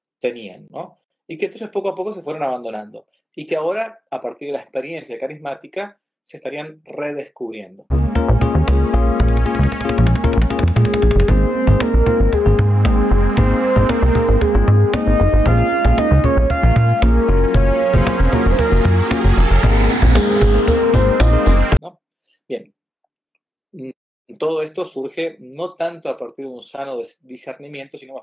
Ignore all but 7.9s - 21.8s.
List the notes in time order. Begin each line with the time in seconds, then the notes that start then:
Already playing: G#3 A#3 C#4
7.90 C#2
8.02 cajon slap
8.15 A#3 C#4 F4 A#4, cajon bass, cajon slap
8.28 A#1, cajon slap
8.41 A#3 C#4 F4 G#4, cajon bass
8.54 D#2, cajon slap
8.67 C#2 A#3 C#4 F4 G#4, cajon slap
8.80 cajon slap
8.93 A#1 A#3 C#4 F4 G#4, cajon slap
9.07 cajon slap
9.20 A#1, cajon bass, cajon slap
9.28 cajon slap
9.33 cajon slap
9.37 cajon slap
9.46 A#3 C#4 F4 G#4, cajon slap
9.55 cajon slap
9.59 C#2, cajon slap
9.63 cajon slap
9.72 cajon slap
9.81 A#3 C#4 F4, cajon slap
9.85 G#4, cajon slap
9.89 cajon slap
9.98 A#1, cajon slap
10.07 cajon slap
10.11 cajon slap
10.15 cajon slap
10.23 A#3 C#4 F4 A#4, cajon bass, cajon slap
10.33 A#1, cajon slap
10.38 cajon slap
10.42 cajon slap
10.50 A#3 C#4 F4 G#4, cajon slap
10.59 cajon slap
10.63 F2, cajon slap
10.68 cajon slap
10.76 A#2 A#3 C#4 F4 G#4, cajon slap
10.85 cajon slap
10.89 cajon slap
10.94 cajon slap
11.02 A#1, cajon slap
11.11 cajon slap
11.15 F#1, cajon slap
11.20 cajon slap
11.28 G#1 G#3 A#3 C4 D#4 G#4 C5, cajon bass
11.42 cajon slap
11.55 cajon slap
11.67 G#1 A#3 C4 D#4 G#4, cajon bass
11.80 A#4, cajon slap
11.94 A#1, cajon slap
12.06 A#3 C4 D#4 F4, cajon bass
12.20 G#1, cajon slap
12.33 G#4, cajon bass, cajon slap
12.45 G#1 A#3 C4 D#4 G#4, cajon slap
12.59 G#2, cajon bass
12.72 cajon slap
12.85 G#1 A#3 C4 D#4 G#4, cajon slap
12.98 cajon slap
13.11 F#1, cajon slap
13.24 cajon slap
13.37 G#1 A#3 C4 D#4 G#4 C5, cajon bass
13.51 cajon slap
13.63 cajon slap
13.76 G#1 A#3 C4 D#4 G#4, cajon bass
13.89 A#4, cajon slap
14.02 C2, cajon slap
14.15 A#3 C4 D#4 G#4, cajon bass
14.28 G#1, cajon slap
14.41 G#4, cajon bass, cajon slap
14.54 G#1 A#3 C4 D#4 F4, cajon slap
14.67 G#2, cajon slap
14.80 cajon slap
14.93 A#3 C4 D#4 G#4 D#5, cajon slap
15.06 G#1, cajon slap
15.20 F#1, cajon slap
15.33 G#1, cajon slap
15.46 A#1 A#3 C#4 F4 G#4 F5, cajon bass, riser
15.59 cajon slap
15.72 cajon slap
15.85 A#1 A#3 C#4 F4 G#4, cajon bass
15.98 D#5, cajon slap
16.11 C#2, cajon slap
16.24 A#3 C#4 F4 G#4 C#5, cajon bass
16.37 A#1, cajon slap
16.50 F5, cajon bass, cajon slap
16.63 A#1 A#3 C#4 F4 A#4, cajon slap
16.76 A#2, cajon bass
16.89 cajon slap
17.02 A#1 A#3 C#4 F4 G#4 A#4, cajon slap
17.15 cajon slap
17.28 F#1 F#3 A#3 C#4 F4 F#4 G#4 A#4 F5, cajon slap
17.42 cajon slap
17.54 F#1 C#5, cajon bass
17.68 cajon slap
17.81 cajon slap
17.93 F#1 A#3 C#4 F4 G#4 C5, cajon bass
18.07 cajon slap
18.20 F1
18.33 A#3 C#4 F4 F#4 A#4, cajon bass
18.46 F1
18.52 C5
18.59 A#4, cajon bass, cajon slap
18.71 F#1 A#3 C#4 F4 F#4
18.85 F#2, cajon bass
19.11 A#3 C#4 F4 F#4, cajon slap
19.24 F#1, cajon slap
19.37 F1, cajon slap
19.50 F#1, cajon slap
19.63 G#1 G#3 A#3 C4 D#4 G#4 A#4, cajon bass, downlifter
19.90 cajon slap, tambourine
20.02 A#1, cajon bass
20.15 A#3 C4 D#4 G#4 A#4, cajon slap, tambourine
20.29 cajon slap
20.41 G#1, cajon bass, tambourine
20.54 A#3 C4 D#4 G#4 A#4
20.68 A#4, cajon bass, cajon slap, tambourine
20.81 cajon slap
20.93 G#1 A#3 C4 D#4 G#4 A#4 C5, cajon bass, tambourine
21.07 cajon slap
21.20 A#1 D#5, cajon slap, tambourine
21.32 A#3 C4 D#4 G#4 A#4
21.46 F#1, tambourine
21.59 cajon slap
21.72 G#1 A#3 C4 D#4 G#4 A#4, cajon bass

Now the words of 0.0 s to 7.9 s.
tenían, ¿no? y que entonces poco a poco se fueron abandonando y que ahora, a partir de la experiencia carismática, se estarían redescubriendo.